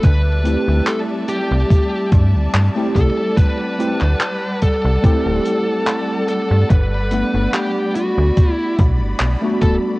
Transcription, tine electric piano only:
X:1
M:4/4
L:1/16
Q:"Swing 16ths" 1/4=72
K:Dmix
V:1 name="Tine electric piano"
z2 [A,CEG]8- [A,CEG]3 [A,CEG]3- | [A,CEG]2 [A,CEG] z4 z [A,CEG]8 | z2 [A,B,Df]8- [A,B,Df]3 [A,B,DF]3 |]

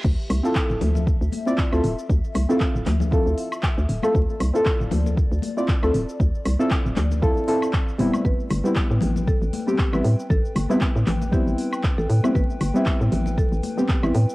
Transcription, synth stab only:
X:1
M:4/4
L:1/16
Q:"Swing 16ths" 1/4=117
K:Dm
V:1 name="Synth stab"
z3 [CEFA]8 [CEFd] z [CEFA] z2 | z3 [CEFA] z4 [CEFA]6- [CEFA] [CEFA] | z3 [CEFA]8 [CEFd] z [CEFA] z2 | z3 [CEFA] z4 [CEFA]2 [CEFA] z3 [G,=B,CE]2- |
[G,=B,CE]3 [G,B,CE]8 [G,B,CG] z [G,B,CE] z2 | z3 [G,=B,CE] z4 [G,B,CE]6- [G,B,CE] [G,B,CE] | z3 [G,=B,CE]8 [G,B,CG] z [G,B,CE] z2 |]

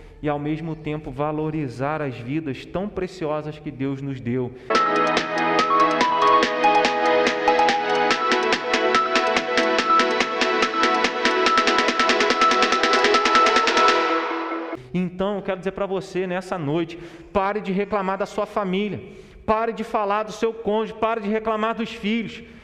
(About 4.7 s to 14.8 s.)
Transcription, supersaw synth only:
X:1
M:4/4
L:1/16
Q:"Swing 16ths" 1/4=143
K:E
V:1 name="Supersaw synth"
[E,B,]8- [E,B,]2 [E,B,DGe]4 [E,B,DGd]2 | [E,B,]8- [E,B,]2 [E,B,DGe]3 [E,B,DGf]3 | [A,EFe]8 [A,EFB]8 | [A,EFe]8 e8 |
[G,EB]4 [EF]4 F4 [G,EFBe]4 | [G,EB]2 [G,EFBe]2 [G,EFBe]2 [G,EFBe]2 z8 |]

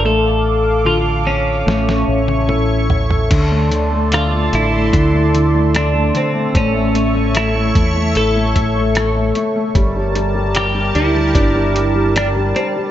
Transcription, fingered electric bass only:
X:1
M:4/4
L:1/8
Q:1/4=74
K:Dm
V:1 name="Fingered electric bass" clef=bass
A,,,4 A,,, A,,,3 | D,,3 A,,, D,,3 z | A,,,3 E,, A,,,3 z | G,,,3 D,, G,,,3 z |]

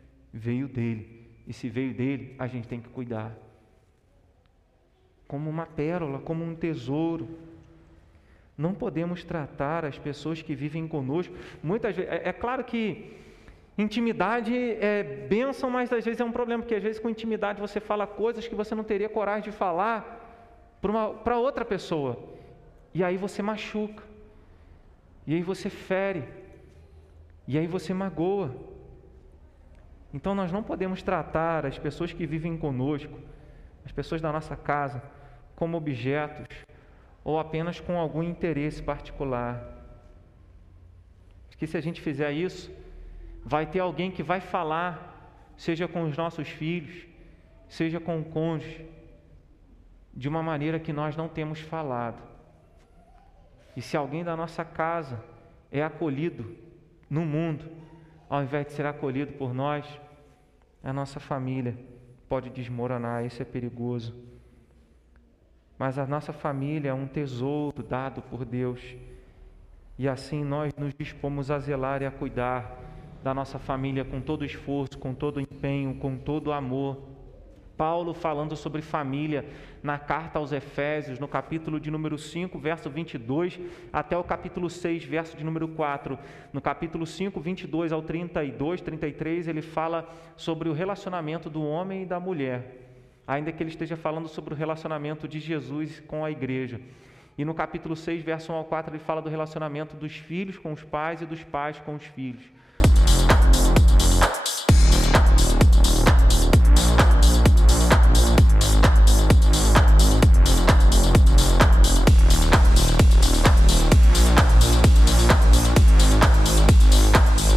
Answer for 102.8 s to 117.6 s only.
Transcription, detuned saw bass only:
X:1
M:4/4
L:1/8
Q:1/4=130
K:Bbdor
V:1 name="Detuned saw bass" clef=bass
F,,,6 z2 | E,,,8 | B,,,8 | A,,,8 |
F,,,8 | E,,,8 | B,,,8 | A,,,8 |]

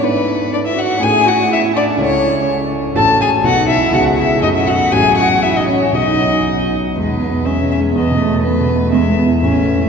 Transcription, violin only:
X:1
M:2/4
L:1/16
Q:1/4=122
K:A
V:1 name="Violin"
B4 d e f2 | g2 f2 e2 d2 | c4 z4 | [K:E] a2 g2 f2 e2 |
f2 e2 d e f2 | g2 f2 e d c2 | d6 z2 | B4 e2 e2 |
d4 B4 | e4 e4 |]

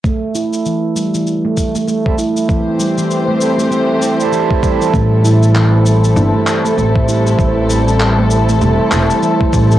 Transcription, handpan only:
X:1
M:4/4
L:1/16
Q:"Swing 16ths" 1/4=98
K:Am
V:1 name="Handpan"
A,2 E z E, z G, E,2 A,2 A, A,2 E z | E, z G, E,2 A,2 A, A,2 E z E, z G, E, | A,2 E z E, z G, E,2 A,2 A, A,2 E z | E, z G, E,2 A,2 A, A,2 E z E, z G, E, |]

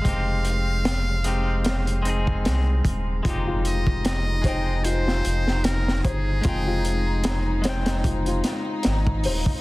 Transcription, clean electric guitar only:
X:1
M:4/4
L:1/8
Q:"Swing 16ths" 1/4=75
K:Fm
V:1 name="Clean electric guitar"
[A,CEG]3 [A,CEG]2 [A,CEA]3 | [A,CEG]3 [A,CEg]4- [A,CEg] | [A,CEg]3 [A,CEg]4- [A,CEg] |]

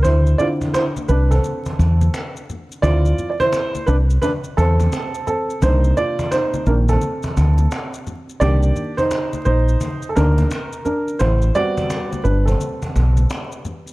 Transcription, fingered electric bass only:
X:1
M:4/4
L:1/8
Q:"Swing 16ths" 1/4=86
K:C
V:1 name="Fingered electric bass" clef=bass
D,, z2 C,, z E,, z2 | D,, z2 C,, z E,, z2 | C,, z2 _B,,, z D,, z2 | C,, z2 _B,,, z D,, z2 |
A,,, z2 G,,, z B,,, z2 |]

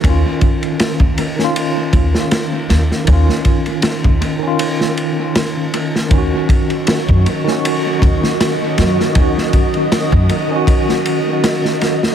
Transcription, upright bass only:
X:1
M:4/4
L:1/16
Q:"Swing 16ths" 1/4=79
K:Ebm
V:1 name="Upright bass" clef=bass
E,, z4 E,, z4 E,, z3 E,, z | E,, z4 E,, z8 z2 | E,, z4 G,, z4 E,, z3 G,, z | E,, z4 G,, z8 z2 |]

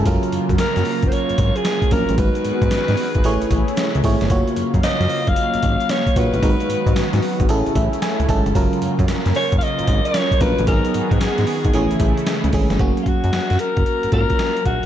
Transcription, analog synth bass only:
X:1
M:4/4
L:1/16
Q:"Swing 16ths" 1/4=113
K:F#
V:1 name="Analog synth bass" clef=bass
F,,, z F,, F,, z F,, z F,,, z G,,, G,,, z3 A,,, =A,,, | G,,, z G,, G,, G,, G,, z G,,, =A,,, A,,, A,,, z2 C,, G,,, =G,,, | F,,, z F,, F,, z F,, z F,,, z G,,, G,,, z3 A,,, =A,,, | G,,, z G,, G,, z G,, z G,,, =A,,, A,,, A,,, z2 C,, G,,, =G,,, |
F,,, z F,, F,, z F,, z F,,, z G,,, G,,, z3 A,,, =A,,, | G,,, z G,, G,, z G,, z G,,, =A,,, A,,, A,,, z2 C,, G,,, =G,,, | F,,, z F,, F,, z F,, z F,,, z G,,, G,,, z3 A,,, z |]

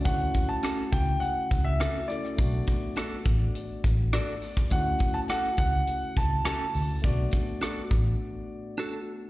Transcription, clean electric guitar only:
X:1
M:4/4
L:1/8
Q:1/4=103
K:D
V:1 name="Clean electric guitar"
z2 [CFA] z3 [CFA] z | z2 [DFA] z3 [DFA] z | z2 [CFA] z3 [CFA] z | z2 [DFA] z3 [DFA] z |]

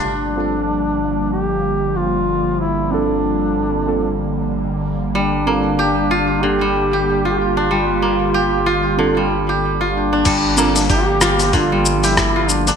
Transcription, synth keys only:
X:1
M:4/4
L:1/16
Q:"Swing 16ths" 1/4=94
K:Gm
V:1 name="Synth keys"
z2 [CFA] z12 z | z2 [CFA]6 [CFA] z6 z | z2 [CFA] z12 z | z8 [CFA] z6 z |
z2 [CFA] z12 z |]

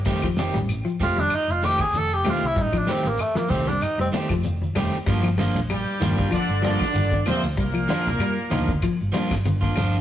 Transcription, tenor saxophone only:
X:1
M:4/4
L:1/16
Q:"Swing 16ths" 1/4=96
K:Gm
V:1 name="Tenor saxophone"
z6 F D E F G _A =A G F =E | E D C B, A, B, C D E C z6 | z16 | z16 |]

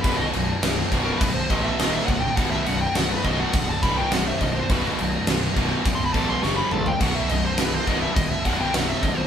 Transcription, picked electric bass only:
X:1
M:4/4
L:1/8
Q:1/4=104
K:B
V:1 name="Picked electric bass" clef=bass
B,,,, B,,,, B,,,, B,,,, B,,,, =A,,, D,,, =C,,, | B,,,, B,,,, B,,,, B,,,, D,,, B,,,, B,,,, B,,,, | B,,,, B,,,, B,,,, B,,,, B,,,, =A,,, F,,, A,,, | B,,,, B,,,, B,,,, B,,,, D,,, B,,,, B,,,, B,,,, |]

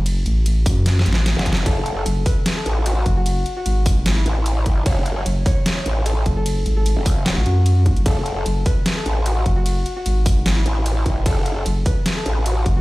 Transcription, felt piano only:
X:1
M:4/4
L:1/16
Q:"Swing 16ths" 1/4=150
K:F#m
V:1 name="Felt piano"
z16 | A3 A3 B3 A3 F3 F- | F2 z F3 z3 E6 z | c3 c3 c3 c3 A3 A- |
A2 z A3 z3 F6 z | A3 A3 B3 A3 F3 F- | F2 z F3 z3 E6 z | A3 A3 B3 A3 F3 F |]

